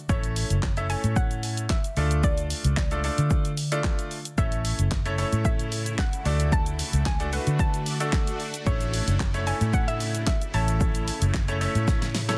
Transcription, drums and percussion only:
0.09 kick, shaker
0.23 closed hi-hat, shaker
0.36 open hi-hat, shaker
0.50 closed hi-hat, shaker
0.63 kick, snare, clap, shaker
0.77 closed hi-hat, shaker
0.90 open hi-hat, shaker
1.04 closed hi-hat, shaker
1.16 kick, shaker
1.31 closed hi-hat, shaker
1.43 open hi-hat, shaker
1.57 closed hi-hat, shaker
1.70 kick, snare, clap, shaker
1.84 closed hi-hat, shaker
1.97 open hi-hat, shaker
2.11 closed hi-hat, shaker
2.23 kick, shaker
2.38 closed hi-hat, shaker
2.50 open hi-hat, shaker
2.64 closed hi-hat, shaker
2.77 kick, snare, clap, shaker
2.91 closed hi-hat, shaker
3.04 open hi-hat, shaker
3.18 closed hi-hat, shaker
3.30 kick, shaker
3.45 closed hi-hat, shaker
3.57 open hi-hat, shaker
3.72 closed hi-hat, shaker
3.84 kick, snare, clap, shaker
3.99 closed hi-hat, shaker
4.11 open hi-hat, shaker
4.25 closed hi-hat, shaker
4.38 kick, shaker
4.52 closed hi-hat, shaker
4.65 open hi-hat, shaker
4.79 closed hi-hat, shaker
4.91 kick, snare, clap, shaker
5.06 closed hi-hat, shaker
5.18 open hi-hat, shaker
5.33 closed hi-hat, shaker
5.45 kick, shaker
5.59 closed hi-hat, shaker
5.72 open hi-hat, shaker
5.86 closed hi-hat, shaker
5.98 kick, snare, clap, shaker
6.13 closed hi-hat, shaker
6.25 open hi-hat, shaker
6.40 closed hi-hat, shaker
6.52 kick, shaker
6.66 closed hi-hat, shaker
6.79 open hi-hat, shaker
6.93 closed hi-hat, shaker
7.06 kick, snare, clap, shaker
7.20 closed hi-hat, shaker
7.33 open hi-hat, shaker
7.47 closed hi-hat, shaker
7.59 kick, shaker
7.74 closed hi-hat, shaker
7.86 open hi-hat, shaker
8.00 closed hi-hat, shaker
8.13 kick, snare, clap, shaker
8.27 closed hi-hat, shaker
8.40 open hi-hat, shaker
8.54 closed hi-hat, shaker
8.66 kick, shaker
8.81 closed hi-hat, shaker
8.94 open hi-hat, shaker
9.08 closed hi-hat, shaker
9.20 kick, snare, clap, shaker
9.34 closed hi-hat, shaker
9.47 open hi-hat, shaker
9.61 closed hi-hat, shaker
9.73 kick, shaker
9.88 closed hi-hat, shaker
10.00 open hi-hat, shaker
10.15 closed hi-hat, shaker
10.27 kick, snare, clap, shaker
10.42 closed hi-hat, shaker
10.54 open hi-hat, shaker
10.68 closed hi-hat, shaker
10.81 kick, shaker
10.95 closed hi-hat, shaker
11.08 open hi-hat, shaker
11.22 closed hi-hat, shaker
11.34 kick, snare, clap, shaker
11.48 closed hi-hat, shaker
11.61 open hi-hat, shaker
11.75 closed hi-hat, shaker
11.88 kick, snare, shaker
12.02 snare, closed hi-hat, shaker
12.15 snare, open hi-hat, shaker
12.29 snare, closed hi-hat, shaker

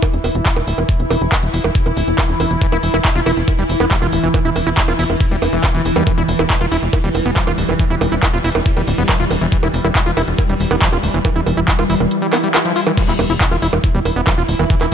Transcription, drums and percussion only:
0.03 kick, closed hi-hat, high bongo
0.13 closed hi-hat
0.24 open hi-hat, high bongo
0.35 closed hi-hat
0.46 kick, clap, closed hi-hat
0.56 closed hi-hat, high bongo
0.67 open hi-hat
0.78 closed hi-hat, high bongo
0.89 kick, closed hi-hat
1.00 closed hi-hat
1.10 open hi-hat, high bongo
1.21 closed hi-hat
1.32 kick, clap, closed hi-hat, high bongo
1.43 closed hi-hat
1.54 open hi-hat
1.64 closed hi-hat, high bongo
1.75 kick, closed hi-hat
1.86 closed hi-hat, high bongo
1.97 open hi-hat
2.08 closed hi-hat
2.18 kick, clap, closed hi-hat, high bongo
2.29 closed hi-hat
2.40 open hi-hat, high bongo
2.51 closed hi-hat
2.62 kick, closed hi-hat
2.72 closed hi-hat, high bongo
2.83 open hi-hat
2.94 closed hi-hat, high bongo
3.05 kick, clap, closed hi-hat
3.15 closed hi-hat
3.26 open hi-hat, high bongo
3.37 closed hi-hat
3.48 kick, closed hi-hat, high bongo
3.59 closed hi-hat
3.69 open hi-hat
3.80 closed hi-hat, high bongo
3.91 kick, clap, closed hi-hat
4.02 closed hi-hat, high bongo
4.13 open hi-hat
4.23 closed hi-hat
4.34 kick, closed hi-hat, high bongo
4.45 closed hi-hat
4.56 open hi-hat, high bongo
4.67 closed hi-hat
4.77 kick, clap, closed hi-hat
4.88 closed hi-hat, high bongo
4.99 open hi-hat
5.10 closed hi-hat, high bongo
5.20 kick, closed hi-hat
5.31 closed hi-hat
5.42 open hi-hat, high bongo
5.53 closed hi-hat
5.64 kick, clap, closed hi-hat, high bongo
5.74 closed hi-hat
5.85 open hi-hat
5.96 closed hi-hat, high bongo
6.07 kick, closed hi-hat, high bongo
6.18 closed hi-hat
6.28 open hi-hat
6.39 closed hi-hat, high bongo
6.50 kick, clap, closed hi-hat
6.61 closed hi-hat, high bongo
6.72 open hi-hat
6.93 kick, closed hi-hat, high bongo
7.04 closed hi-hat
7.15 open hi-hat, high bongo
7.26 closed hi-hat
7.36 kick, clap, closed hi-hat
7.47 closed hi-hat, high bongo
7.58 open hi-hat
7.69 closed hi-hat, high bongo
7.79 kick, closed hi-hat
7.90 closed hi-hat
8.01 open hi-hat, high bongo
8.12 closed hi-hat
8.23 kick, clap, closed hi-hat, high bongo
8.33 closed hi-hat
8.44 open hi-hat
8.55 closed hi-hat, high bongo
8.66 kick, closed hi-hat
8.77 closed hi-hat, high bongo
8.87 open hi-hat
8.98 closed hi-hat
9.09 kick, clap, closed hi-hat, high bongo
9.20 closed hi-hat
9.31 open hi-hat, high bongo
9.41 closed hi-hat
9.52 kick, closed hi-hat
9.63 closed hi-hat, high bongo
9.74 open hi-hat
9.85 closed hi-hat, high bongo
9.95 kick, clap, closed hi-hat
10.06 closed hi-hat
10.17 open hi-hat, high bongo
10.28 closed hi-hat
10.38 kick, closed hi-hat, high bongo
10.49 closed hi-hat
10.60 open hi-hat
10.71 closed hi-hat, high bongo
10.82 kick, clap, closed hi-hat
10.92 closed hi-hat, high bongo
11.03 open hi-hat
11.14 closed hi-hat
11.25 kick, closed hi-hat, high bongo
11.36 closed hi-hat
11.46 open hi-hat, high bongo
11.57 closed hi-hat
11.68 kick, clap, closed hi-hat
11.79 closed hi-hat, high bongo
11.90 open hi-hat
12.00 closed hi-hat, high bongo
12.11 closed hi-hat
12.22 closed hi-hat
12.33 clap, open hi-hat, high bongo
12.44 closed hi-hat
12.54 clap, closed hi-hat, high bongo
12.65 closed hi-hat
12.76 open hi-hat
12.87 high bongo
12.97 kick, closed hi-hat, crash, high bongo
13.08 clap, closed hi-hat
13.19 open hi-hat, high bongo
13.30 closed hi-hat
13.41 kick, clap, closed hi-hat
13.51 closed hi-hat, high bongo
13.62 open hi-hat
13.73 closed hi-hat, high bongo
13.84 kick, closed hi-hat
13.95 closed hi-hat
14.05 open hi-hat, high bongo
14.16 closed hi-hat
14.27 kick, clap, closed hi-hat, high bongo
14.38 closed hi-hat
14.49 open hi-hat
14.59 closed hi-hat, high bongo
14.70 kick, closed hi-hat
14.81 clap, closed hi-hat, high bongo

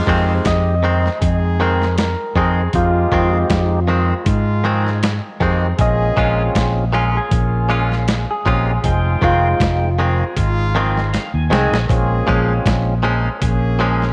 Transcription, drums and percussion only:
0.07 kick
0.45 kick, snare, closed hi-hat
1.06 snare
1.22 kick, closed hi-hat
1.82 snare
1.98 snare, closed hi-hat
2.36 kick
2.73 kick, closed hi-hat
3.12 kick
3.50 kick, snare, closed hi-hat
4.26 kick, closed hi-hat
4.87 snare
5.03 snare, closed hi-hat
5.41 kick
5.79 kick, closed hi-hat
6.17 kick
6.55 kick, snare, closed hi-hat
7.31 kick, closed hi-hat
7.92 snare
8.08 snare, closed hi-hat
8.46 kick
8.84 kick, closed hi-hat
9.22 kick
9.60 kick, snare, closed hi-hat
10.37 kick, closed hi-hat
10.97 snare
11.14 snare, closed hi-hat
11.53 snare
11.74 snare
11.89 kick, closed hi-hat
12.28 kick
12.66 kick, snare, closed hi-hat
13.42 kick, closed hi-hat
14.02 snare

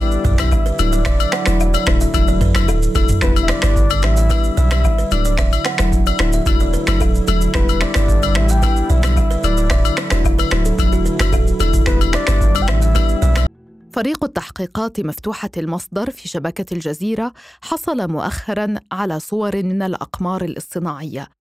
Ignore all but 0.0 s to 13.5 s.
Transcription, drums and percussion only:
0.11 shaker
0.25 kick, mid tom, shaker
0.38 finger snap, cross-stick, high agogo, shaker
0.52 kick, low woodblock, shaker
0.66 shaker
0.79 high agogo, shaker
0.93 shaker
1.05 finger snap, kick, cross-stick, shaker
1.20 high agogo, shaker
1.32 finger snap, cross-stick, shaker
1.46 finger snap, cross-stick, shaker
1.60 low woodblock, shaker
1.74 high agogo, shaker
1.86 finger snap, kick, cross-stick, shaker
2.01 shaker
2.14 kick, high agogo, shaker
2.28 shaker
2.41 kick, mid tom, shaker
2.55 finger snap, cross-stick, high agogo, shaker
2.68 low woodblock, shaker
2.83 shaker
2.95 kick, high agogo, shaker
3.09 mid tom, shaker
3.21 finger snap, kick, cross-stick, shaker
3.36 high agogo, shaker
3.48 finger snap, cross-stick, shaker
3.62 finger snap, cross-stick, shaker
3.76 kick, shaker
3.90 high agogo, shaker
4.03 finger snap, cross-stick, shaker
4.17 shaker
4.30 kick, high agogo, shaker
4.44 shaker
4.57 shaker
4.71 finger snap, cross-stick, high agogo, shaker
4.84 kick, low woodblock, shaker
4.99 shaker
5.11 high agogo, shaker
5.25 shaker
5.38 finger snap, kick, cross-stick, shaker
5.53 high agogo, shaker
5.65 finger snap, cross-stick, shaker
5.78 finger snap, cross-stick, shaker
5.92 kick, shaker
6.06 high agogo, shaker
6.19 finger snap, cross-stick, shaker
6.33 shaker
6.46 kick, high agogo, shaker
6.60 shaker
6.73 shaker
6.87 finger snap, cross-stick, high agogo, shaker
7.00 kick, low woodblock, shaker
7.15 shaker
7.27 high agogo, shaker
7.41 shaker
7.54 finger snap, kick, cross-stick, shaker
7.69 high agogo, shaker
7.81 finger snap, cross-stick, shaker
7.94 finger snap, cross-stick, shaker
8.08 kick, shaker
8.23 high agogo, shaker
8.35 finger snap, cross-stick, shaker
8.49 shaker
8.62 kick, high agogo, shaker
8.76 shaker
8.90 shaker
9.03 finger snap, cross-stick, high agogo, shaker
9.16 kick, low woodblock, shaker
9.31 shaker
9.43 high agogo, shaker
9.57 shaker
9.70 finger snap, kick, cross-stick, shaker
9.85 high agogo, shaker
9.97 finger snap, cross-stick, shaker
10.10 finger snap, cross-stick, shaker
10.25 kick, low woodblock, shaker
10.39 high agogo, shaker
10.51 finger snap, cross-stick, shaker
10.65 shaker
10.79 kick, high agogo, shaker
10.92 shaker
11.06 shaker
11.19 finger snap, cross-stick, high agogo, shaker
11.33 kick, low woodblock, shaker
11.47 shaker
11.60 high agogo, shaker
11.74 kick, shaker
11.86 finger snap, kick, cross-stick, shaker
12.01 high agogo, shaker
12.13 finger snap, cross-stick, shaker
12.27 finger snap, cross-stick, shaker
12.41 kick, shaker
12.55 high agogo, shaker
12.68 finger snap, cross-stick, shaker
12.82 shaker
12.95 kick, high agogo, shaker
13.09 shaker
13.22 shaker
13.36 finger snap, cross-stick, high agogo, shaker

